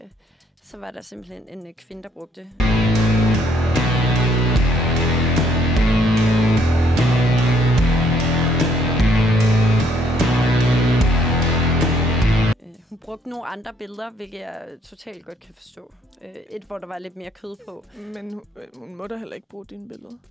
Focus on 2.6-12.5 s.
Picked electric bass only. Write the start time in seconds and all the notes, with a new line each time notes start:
Already playing: A1
3.34 E1
3.75 B1
4.56 E1
5.76 A1
6.57 E1
6.99 B1
7.77 E1
9.00 A1
9.80 E1
10.19 B1
11.01 E1
12.21 A1